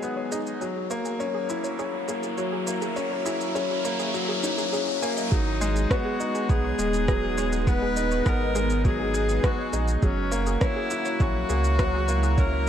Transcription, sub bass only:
0.32 0.56 A#1 medium
0.61 1.16 F#1 medium
1.79 2.03 A#1 medium
2.08 3.51 C#2 medium
3.55 4.43 F#1 medium
4.58 5.28 F#2 medium
5.32 5.87 G#1 loud
6.49 6.74 B1 medium
6.79 8.22 D#1 loud
8.26 9.40 G#1 medium
9.73 9.97 A#1 medium
10.03 10.57 F#1 loud
11.20 11.44 A#1 medium
11.50 12.69 C#2 loud

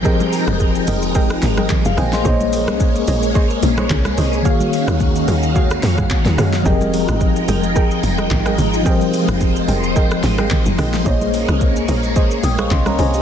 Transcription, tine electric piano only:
0.02 2.20 F3 medium
0.02 2.20 C4 medium
0.02 1.67 G4 medium
0.07 1.68 G#4 medium
0.07 1.68 A#4 medium
0.07 1.69 C5 medium
1.86 1.98 G#4 medium
1.86 1.97 F5 medium
1.98 2.13 C5 medium
1.98 2.12 G#5 medium
2.13 2.28 D#5 medium
2.13 2.39 C6 medium
2.22 4.40 A#3 medium
2.22 4.41 G#4 medium
2.22 4.42 C5 medium
2.28 4.43 C#5 medium
2.28 4.43 D#5 medium
4.42 6.60 D#3 medium
4.42 6.61 A#3 medium
4.42 6.62 F#4 medium
4.47 6.62 G#4 medium
4.47 6.63 C#5 medium
4.47 6.64 F5 medium
6.62 8.80 F3 medium
6.62 8.81 C4 medium
6.62 8.82 G4 medium
6.67 8.82 G#4 medium
6.67 8.83 A#4 medium
6.67 8.84 D#5 medium
8.83 11.00 F3 medium
8.83 11.01 C4 medium
8.83 11.02 G4 medium
8.87 11.03 G#4 medium
8.87 11.03 A#4 medium
8.87 11.04 C5 medium
11.03 13.21 A#3 medium
11.03 12.40 G#4 medium
11.03 12.41 C5 medium
11.09 12.42 C#5 medium
11.09 12.43 D#5 medium
12.44 12.59 G5 medium
12.44 12.58 D#6 medium
12.60 12.71 F5 medium
12.60 12.71 C#6 medium
12.72 12.86 D#5 medium
12.72 12.86 C6 medium
12.87 12.99 C#5 medium
12.87 12.98 A#5 medium
12.99 13.14 C5 medium
12.99 13.13 G#5 medium
13.15 13.21 G4 medium
13.15 13.21 D#5 medium

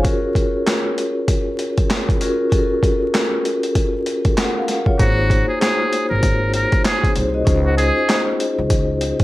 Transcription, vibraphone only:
0.00 1.10 C#4 medium
0.00 1.11 F4 medium
0.00 1.11 F#4 medium
0.00 0.21 C#5 medium
0.04 1.11 G#4 medium
0.04 1.11 A#4 medium
2.21 2.48 C#4 medium
2.21 2.48 F4 medium
2.21 2.48 F#4 medium
2.21 2.49 G#4 medium
2.21 2.49 A#4 loud
2.50 3.57 C#4 medium
2.50 3.58 F4 medium
2.50 3.58 F#4 medium
2.50 3.58 G#4 medium
2.50 2.60 A4 medium
2.58 3.62 A#4 medium
4.39 4.56 A#4 medium
4.39 4.56 F#5 medium
4.57 4.86 F5 medium
4.87 5.16 F4 medium
4.87 5.16 C#5 medium
4.99 6.06 A#3 medium
4.99 6.06 D#4 medium
4.99 6.06 F#4 medium
4.99 6.07 G#4 medium
4.99 6.07 C5 medium
7.02 7.15 C4 medium
7.02 7.15 G#4 medium
7.16 7.34 D#4 medium
7.16 7.33 C5 medium
7.34 7.64 F#4 medium
7.34 7.64 D#5 medium
7.45 8.53 C#4 medium
7.45 8.53 D#4 medium
7.45 8.53 F4 medium
7.45 8.53 G#4 medium
7.45 8.54 C5 medium

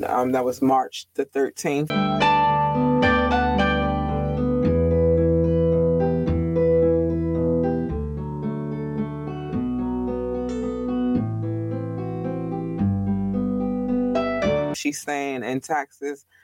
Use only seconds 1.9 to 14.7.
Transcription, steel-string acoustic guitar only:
1.90 2.45 D3 medium
1.90 3.53 G3 medium
1.90 2.19 B4 medium
2.20 3.28 B4 medium
2.46 2.98 D3 medium
2.74 4.37 B3 medium
3.01 4.07 D3 medium
3.29 3.82 B4 medium
3.53 4.62 G3 medium
3.82 4.90 B4 medium
4.08 4.60 D3 medium
4.37 5.17 B3 medium
4.62 6.25 E3 medium
4.91 5.43 B4 medium
5.17 6.23 E4 medium
5.44 6.23 B4 medium
5.72 6.23 B2 medium
6.00 6.24 G4 medium
6.26 7.89 E3 medium
6.56 7.09 B4 medium
6.82 7.87 E4 medium
7.10 7.87 B4 medium
7.35 7.86 B2 medium
7.63 7.87 G4 medium
7.89 9.49 D3 medium
8.17 9.49 F#3 soft
8.43 8.96 A3 soft
8.71 9.26 A4 soft
8.98 9.52 A3 medium
9.27 10.33 F#4 soft
9.52 11.16 B2 medium
9.78 11.12 F#3 soft
10.07 10.61 B3 soft
10.34 10.49 F#4 soft
10.49 10.88 A4 soft
10.62 11.13 B3 medium
10.88 11.16 F#4 soft
11.16 12.76 A2 medium
11.42 12.79 E3 soft
11.71 12.23 C4 soft
11.98 12.51 F#4 soft
12.24 12.76 C4 medium
12.51 12.76 G4 soft
12.78 14.39 G2 medium
13.06 14.39 G3 soft
13.34 13.87 B3 soft
13.60 14.14 G4 soft
13.88 14.39 B3 medium
14.15 14.39 G4 soft
14.43 14.74 D3 medium
14.43 14.74 F#3 medium
14.43 14.69 A3 medium
14.43 14.74 D4 medium
14.43 14.74 F#4 medium
14.70 14.74 A3 medium

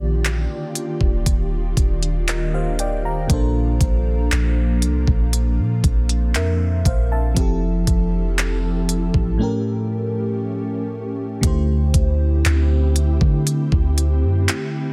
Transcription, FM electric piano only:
0.00 3.25 D#3 medium
0.00 3.25 A#3 medium
0.00 3.26 F4 medium
0.00 3.27 G4 medium
0.00 2.26 D5 medium
2.29 2.53 A#4 medium
2.29 2.53 D#5 medium
2.54 2.78 C5 medium
2.54 2.78 F5 medium
2.80 3.04 D5 medium
2.80 3.03 G5 medium
3.05 3.53 F5 medium
3.05 3.53 A#5 medium
3.27 7.31 A#2 medium
3.27 7.32 A#3 medium
3.27 7.33 D4 medium
3.32 6.32 A4 medium
3.32 6.33 C5 medium
6.36 6.84 A#4 medium
6.36 6.83 E5 medium
6.86 7.11 C5 medium
6.86 7.10 F5 medium
7.12 7.60 E5 medium
7.12 7.60 A5 medium
7.35 9.35 F3 medium
7.35 9.36 C4 medium
7.35 9.36 E4 medium
7.39 9.37 G4 medium
7.39 9.38 A4 medium
9.38 11.38 A2 medium
9.38 11.39 A3 medium
9.38 11.40 C#4 medium
9.42 11.40 G4 medium
9.42 11.41 A#4 medium
11.41 14.92 D3 medium
11.41 14.92 A3 medium
11.41 14.92 E4 medium
11.45 14.92 G4 medium
11.45 14.92 C5 medium

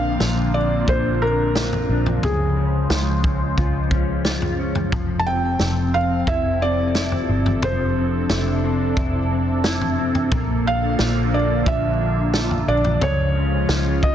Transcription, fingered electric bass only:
0.00 0.17 A#1 loud
0.20 0.85 A#1 medium
0.88 1.85 A#1 loud
1.89 2.21 A#1 medium
2.23 2.87 C#2 medium
2.90 3.54 C#2 medium
3.58 4.88 C#2 loud
4.92 5.56 F1 medium
5.60 6.24 F1 medium
6.27 7.24 F1 loud
7.29 7.61 G1 medium
7.63 8.26 F1 medium
8.30 8.94 F1 medium
8.97 10.28 F1 loud
10.32 10.96 A#1 loud
10.99 11.63 A#1 medium
11.66 12.64 A#1 loud
12.68 13.00 A#1 medium
13.02 13.66 C#2 medium
13.69 14.14 C#2 medium

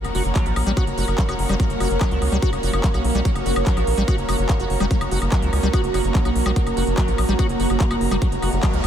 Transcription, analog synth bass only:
0.04 0.12 F#1 medium
0.15 0.22 F#1 loud
0.25 0.32 F#1 medium
0.46 0.53 A#1 medium
0.56 0.63 A#1 loud
0.67 0.74 A#1 medium
0.87 0.94 F#1 medium
0.98 1.05 F#1 loud
1.08 1.15 F#1 medium
1.29 1.36 F#1 medium
1.39 1.46 F#1 loud
1.49 1.56 F#1 loud
1.70 1.77 F#1 medium
1.80 1.88 F#1 loud
1.91 1.98 F#1 medium
2.11 2.19 C#2 medium
2.22 2.29 C#2 medium
2.32 2.39 C#2 medium
2.53 2.60 F#1 medium
2.63 2.70 F#1 loud
2.73 2.81 F#1 medium
2.94 3.01 B1 medium
3.04 3.12 B1 loud
3.15 3.22 B1 loud
3.35 3.43 F#1 medium
3.46 3.53 F#1 loud
3.56 3.63 F#1 medium
3.77 3.84 A#1 medium
3.87 3.94 A#1 loud
3.98 4.05 A#1 medium
4.18 4.25 F#1 medium
4.29 4.36 F#1 loud
4.39 4.46 F#1 medium
4.60 4.67 F#1 medium
4.70 4.77 F#1 loud
4.80 4.88 F#1 medium
5.01 5.08 F#1 medium
5.11 5.19 F#1 loud
5.22 5.29 F#1 medium
5.42 5.50 C#2 medium
5.53 5.60 C#2 loud
5.63 5.70 C#2 medium
5.84 5.91 F#1 medium
5.94 6.01 F#1 loud
6.05 6.12 F#1 medium
6.25 6.32 B1 medium
6.36 6.43 B1 medium
6.46 6.53 B1 loud
6.67 6.74 F#1 medium
6.77 6.84 F#1 loud
6.87 6.94 F#1 loud
7.08 7.15 A#1 medium
7.18 7.25 A#1 loud
7.29 7.36 A#1 medium
7.49 7.57 F#1 medium
7.60 7.67 F#1 loud
7.70 7.77 F#1 medium
7.91 7.98 F#1 medium
8.01 8.08 F#1 loud
8.11 8.19 F#1 medium
8.32 8.39 F#1 medium
8.42 8.50 F#1 loud
8.53 8.60 F#1 medium
8.73 8.81 C#2 medium

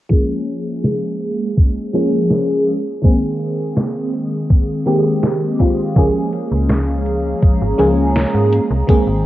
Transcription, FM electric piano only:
0.09 1.89 F3 medium
0.09 1.89 G#3 medium
0.09 1.90 A#3 medium
0.09 1.90 C#4 medium
0.09 1.90 G#4 medium
1.93 2.65 F3 medium
1.93 2.65 G#3 medium
1.93 2.65 A#3 medium
1.93 2.65 C#4 medium
1.93 2.65 G#4 loud
3.02 4.81 D#3 medium
3.02 4.82 G#3 medium
3.02 4.82 A#3 medium
3.02 4.83 C4 medium
3.02 4.83 G#4 medium
4.86 5.55 D#3 medium
4.86 5.55 G#3 medium
4.86 5.55 A#3 medium
4.86 5.56 C4 medium
4.86 5.56 G4 medium
5.59 5.92 D#3 medium
5.59 5.92 G#3 medium
5.59 5.92 A#3 medium
5.59 5.92 C4 medium
5.59 5.92 F4 medium
5.95 7.74 F3 medium
5.95 7.75 G#3 medium
5.95 7.75 A#3 medium
5.95 7.75 C#4 medium
5.95 7.76 G#4 medium
7.78 8.50 F3 medium
7.78 8.50 G#3 medium
7.78 8.50 A#3 medium
7.78 8.50 C#4 medium
7.78 8.50 G#4 loud
8.87 9.26 D#3 medium
8.87 9.26 G#3 medium
8.87 9.26 A#3 medium
8.87 9.26 C4 medium
8.87 9.26 G#4 medium

